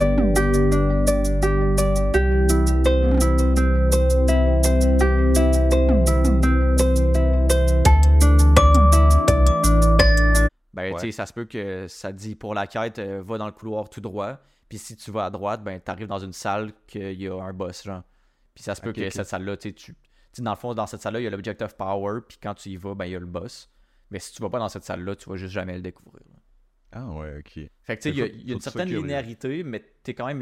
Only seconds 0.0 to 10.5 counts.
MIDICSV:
0, 0, Header, 1, 6, 480
1, 0, Start_track
1, 0, Tempo, 714286
1, 1439, Time_signature, 4, 2, 24, 8
1, 7051, End_track
2, 0, Start_track
2, 0, Title_t, "Glockenspiel"
2, 0, Program_c, 0, 9
2, 5760, Note_on_c, 0, 86, 74
2, 5988, Note_off_c, 0, 86, 0
2, 6717, Note_on_c, 0, 93, 80
2, 6855, Note_off_c, 0, 93, 0
2, 7051, End_track
3, 0, Start_track
3, 0, Title_t, "Ukulele"
3, 0, Program_c, 1, 24
3, 0, Note_on_c, 1, 62, 63
3, 0, Note_on_c, 1, 67, 54
3, 2, Note_on_c, 1, 74, 57
3, 239, Note_off_c, 1, 67, 0
3, 242, Note_on_c, 1, 67, 59
3, 474, Note_off_c, 1, 62, 0
3, 482, Note_on_c, 1, 62, 57
3, 714, Note_off_c, 1, 74, 0
3, 722, Note_on_c, 1, 74, 56
3, 955, Note_off_c, 1, 67, 0
3, 957, Note_on_c, 1, 67, 54
3, 1187, Note_off_c, 1, 74, 0
3, 1195, Note_on_c, 1, 74, 64
3, 1437, Note_off_c, 1, 67, 0
3, 1437, Note_on_c, 1, 67, 76
3, 1485, Note_off_c, 1, 74, 0
3, 1488, Note_off_c, 1, 62, 0
3, 1677, Note_on_c, 1, 64, 52
3, 1919, Note_on_c, 1, 72, 65
3, 2155, Note_off_c, 1, 64, 0
3, 2158, Note_on_c, 1, 64, 61
3, 2395, Note_off_c, 1, 64, 0
3, 2397, Note_on_c, 1, 60, 57
3, 2629, Note_off_c, 1, 72, 0
3, 2637, Note_on_c, 1, 72, 61
3, 2875, Note_off_c, 1, 67, 0
3, 2878, Note_on_c, 1, 64, 57
3, 3112, Note_off_c, 1, 72, 0
3, 3120, Note_on_c, 1, 72, 64
3, 3364, Note_on_c, 1, 67, 75
3, 3600, Note_off_c, 1, 64, 0
3, 3602, Note_on_c, 1, 64, 57
3, 3834, Note_off_c, 1, 72, 0
3, 3842, Note_on_c, 1, 72, 63
3, 4077, Note_off_c, 1, 60, 0
3, 4080, Note_off_c, 1, 64, 0
3, 4080, Note_on_c, 1, 64, 54
3, 4317, Note_off_c, 1, 64, 0
3, 4320, Note_on_c, 1, 60, 63
3, 4557, Note_off_c, 1, 72, 0
3, 4565, Note_on_c, 1, 72, 60
3, 4801, Note_on_c, 1, 64, 53
3, 5030, Note_off_c, 1, 72, 0
3, 5038, Note_on_c, 1, 72, 62
3, 5275, Note_off_c, 1, 67, 0
3, 5278, Note_on_c, 1, 69, 85
3, 5326, Note_off_c, 1, 72, 0
3, 5327, Note_off_c, 1, 60, 0
3, 5520, Note_on_c, 1, 62, 63
3, 5540, Note_off_c, 1, 64, 0
3, 5759, Note_on_c, 1, 74, 69
3, 5996, Note_on_c, 1, 64, 64
3, 6226, Note_off_c, 1, 74, 0
3, 6234, Note_on_c, 1, 74, 72
3, 6466, Note_off_c, 1, 62, 0
3, 6474, Note_on_c, 1, 62, 59
3, 6705, Note_off_c, 1, 74, 0
3, 6713, Note_on_c, 1, 74, 66
3, 6945, Note_off_c, 1, 62, 0
3, 6953, Note_on_c, 1, 62, 61
3, 7051, Note_off_c, 1, 62, 0
3, 7051, Note_off_c, 1, 64, 0
3, 7051, Note_off_c, 1, 69, 0
3, 7051, Note_off_c, 1, 74, 0
3, 7051, End_track
4, 0, Start_track
4, 0, Title_t, "Analog synth pad"
4, 0, Program_c, 2, 89
4, 0, Note_on_c, 2, 50, 83
4, 0, Note_on_c, 2, 55, 84
4, 0, Note_on_c, 2, 59, 77
4, 0, Note_on_c, 2, 67, 74
4, 1436, Note_off_c, 2, 50, 0
4, 1437, Note_off_c, 2, 59, 0
4, 1440, Note_on_c, 2, 52, 71
4, 1560, Note_on_c, 2, 60, 87
4, 5276, Note_off_c, 2, 55, 0
4, 5460, Note_on_c, 2, 57, 76
4, 5940, Note_on_c, 2, 62, 87
4, 6445, Note_off_c, 2, 67, 0
4, 6524, Note_off_c, 2, 60, 0
4, 6679, Note_on_c, 2, 69, 71
4, 7051, Note_off_c, 2, 52, 0
4, 7051, Note_off_c, 2, 57, 0
4, 7051, Note_off_c, 2, 62, 0
4, 7051, Note_off_c, 2, 69, 0
4, 7051, End_track
5, 0, Start_track
5, 0, Title_t, "Sub bass"
5, 0, Program_c, 3, 38
5, 0, Note_on_c, 3, 31, 79
5, 1416, Note_off_c, 3, 31, 0
5, 1441, Note_on_c, 3, 36, 84
5, 5256, Note_off_c, 3, 36, 0
5, 5279, Note_on_c, 3, 38, 95
5, 6165, Note_off_c, 3, 38, 0
5, 6237, Note_on_c, 3, 36, 92
5, 6386, Note_off_c, 3, 36, 0
5, 6478, Note_on_c, 3, 33, 78
5, 7051, Note_off_c, 3, 33, 0
5, 7051, End_track
6, 0, Start_track
6, 0, Title_t, "Drums"
6, 0, Note_on_c, 9, 69, 29
6, 67, Note_off_c, 9, 69, 0
6, 119, Note_on_c, 9, 45, 69
6, 187, Note_off_c, 9, 45, 0
6, 240, Note_on_c, 9, 69, 60
6, 307, Note_off_c, 9, 69, 0
6, 361, Note_on_c, 9, 69, 36
6, 428, Note_off_c, 9, 69, 0
6, 482, Note_on_c, 9, 69, 29
6, 549, Note_off_c, 9, 69, 0
6, 720, Note_on_c, 9, 69, 64
6, 787, Note_off_c, 9, 69, 0
6, 837, Note_on_c, 9, 69, 39
6, 905, Note_off_c, 9, 69, 0
6, 956, Note_on_c, 9, 69, 25
6, 1023, Note_off_c, 9, 69, 0
6, 1196, Note_on_c, 9, 69, 63
6, 1263, Note_off_c, 9, 69, 0
6, 1315, Note_on_c, 9, 69, 37
6, 1382, Note_off_c, 9, 69, 0
6, 1437, Note_on_c, 9, 69, 24
6, 1504, Note_off_c, 9, 69, 0
6, 1674, Note_on_c, 9, 69, 64
6, 1741, Note_off_c, 9, 69, 0
6, 1792, Note_on_c, 9, 69, 36
6, 1859, Note_off_c, 9, 69, 0
6, 1912, Note_on_c, 9, 69, 27
6, 1979, Note_off_c, 9, 69, 0
6, 2032, Note_on_c, 9, 45, 29
6, 2052, Note_off_c, 9, 45, 0
6, 2052, Note_on_c, 9, 45, 36
6, 2074, Note_off_c, 9, 45, 0
6, 2074, Note_on_c, 9, 45, 37
6, 2093, Note_off_c, 9, 45, 0
6, 2093, Note_on_c, 9, 45, 46
6, 2113, Note_off_c, 9, 45, 0
6, 2113, Note_on_c, 9, 45, 49
6, 2134, Note_off_c, 9, 45, 0
6, 2134, Note_on_c, 9, 45, 56
6, 2154, Note_on_c, 9, 69, 60
6, 2202, Note_off_c, 9, 45, 0
6, 2221, Note_off_c, 9, 69, 0
6, 2273, Note_on_c, 9, 69, 35
6, 2340, Note_off_c, 9, 69, 0
6, 2394, Note_on_c, 9, 69, 28
6, 2461, Note_off_c, 9, 69, 0
6, 2634, Note_on_c, 9, 69, 63
6, 2701, Note_off_c, 9, 69, 0
6, 2755, Note_on_c, 9, 69, 38
6, 2822, Note_off_c, 9, 69, 0
6, 2875, Note_on_c, 9, 69, 27
6, 2942, Note_off_c, 9, 69, 0
6, 3115, Note_on_c, 9, 69, 66
6, 3182, Note_off_c, 9, 69, 0
6, 3233, Note_on_c, 9, 69, 34
6, 3300, Note_off_c, 9, 69, 0
6, 3354, Note_on_c, 9, 69, 26
6, 3422, Note_off_c, 9, 69, 0
6, 3594, Note_on_c, 9, 69, 62
6, 3662, Note_off_c, 9, 69, 0
6, 3716, Note_on_c, 9, 69, 37
6, 3783, Note_off_c, 9, 69, 0
6, 3836, Note_on_c, 9, 69, 29
6, 3904, Note_off_c, 9, 69, 0
6, 3957, Note_on_c, 9, 45, 67
6, 4024, Note_off_c, 9, 45, 0
6, 4077, Note_on_c, 9, 69, 62
6, 4144, Note_off_c, 9, 69, 0
6, 4197, Note_on_c, 9, 45, 56
6, 4198, Note_on_c, 9, 69, 36
6, 4264, Note_off_c, 9, 45, 0
6, 4265, Note_off_c, 9, 69, 0
6, 4319, Note_on_c, 9, 69, 30
6, 4386, Note_off_c, 9, 69, 0
6, 4557, Note_on_c, 9, 69, 60
6, 4625, Note_off_c, 9, 69, 0
6, 4677, Note_on_c, 9, 69, 39
6, 4744, Note_off_c, 9, 69, 0
6, 4800, Note_on_c, 9, 69, 26
6, 4867, Note_off_c, 9, 69, 0
6, 5039, Note_on_c, 9, 69, 67
6, 5106, Note_off_c, 9, 69, 0
6, 5159, Note_on_c, 9, 69, 36
6, 5226, Note_off_c, 9, 69, 0
6, 5276, Note_on_c, 9, 42, 66
6, 5277, Note_on_c, 9, 69, 31
6, 5278, Note_on_c, 9, 36, 91
6, 5344, Note_off_c, 9, 42, 0
6, 5344, Note_off_c, 9, 69, 0
6, 5345, Note_off_c, 9, 36, 0
6, 5397, Note_on_c, 9, 42, 46
6, 5464, Note_off_c, 9, 42, 0
6, 5516, Note_on_c, 9, 69, 74
6, 5583, Note_off_c, 9, 69, 0
6, 5638, Note_on_c, 9, 69, 45
6, 5705, Note_off_c, 9, 69, 0
6, 5756, Note_on_c, 9, 37, 106
6, 5756, Note_on_c, 9, 42, 70
6, 5756, Note_on_c, 9, 69, 36
6, 5757, Note_on_c, 9, 36, 110
6, 5823, Note_off_c, 9, 37, 0
6, 5823, Note_off_c, 9, 42, 0
6, 5823, Note_off_c, 9, 69, 0
6, 5824, Note_off_c, 9, 36, 0
6, 5877, Note_on_c, 9, 42, 43
6, 5877, Note_on_c, 9, 45, 70
6, 5944, Note_off_c, 9, 42, 0
6, 5944, Note_off_c, 9, 45, 0
6, 5997, Note_on_c, 9, 69, 75
6, 6064, Note_off_c, 9, 69, 0
6, 6119, Note_on_c, 9, 69, 46
6, 6186, Note_off_c, 9, 69, 0
6, 6236, Note_on_c, 9, 36, 92
6, 6237, Note_on_c, 9, 42, 67
6, 6237, Note_on_c, 9, 69, 33
6, 6303, Note_off_c, 9, 36, 0
6, 6304, Note_off_c, 9, 42, 0
6, 6304, Note_off_c, 9, 69, 0
6, 6361, Note_on_c, 9, 42, 46
6, 6428, Note_off_c, 9, 42, 0
6, 6478, Note_on_c, 9, 69, 73
6, 6545, Note_off_c, 9, 69, 0
6, 6600, Note_on_c, 9, 69, 45
6, 6667, Note_off_c, 9, 69, 0
6, 6716, Note_on_c, 9, 36, 97
6, 6718, Note_on_c, 9, 37, 104
6, 6718, Note_on_c, 9, 42, 70
6, 6718, Note_on_c, 9, 69, 31
6, 6783, Note_off_c, 9, 36, 0
6, 6785, Note_off_c, 9, 37, 0
6, 6785, Note_off_c, 9, 42, 0
6, 6785, Note_off_c, 9, 69, 0
6, 6836, Note_on_c, 9, 42, 43
6, 6904, Note_off_c, 9, 42, 0
6, 6956, Note_on_c, 9, 69, 77
6, 7023, Note_off_c, 9, 69, 0
6, 7051, End_track
0, 0, End_of_file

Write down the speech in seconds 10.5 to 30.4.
Ben, Ouais. tu sais, ça se peut que ça dit pour la quête, euh, va dans le couloir tout droit. Puis si tu vas à droite, ben, t'arrives dans une salle qu'il y a un boss, genre. Puis ça se peut que cette salle-là, tu sais, tu. dans le fond, dans cette salle-là, il y a l'Object of Power, puis quand tu y vas, ben, il y a le boss. Mais si tu vas pas dans cette salle-là, tu vas juste jamais le découvrir. là. Ah ouais, ok. Fait que tu sais, il y a, y une certaine linéarité, mais t'es quand même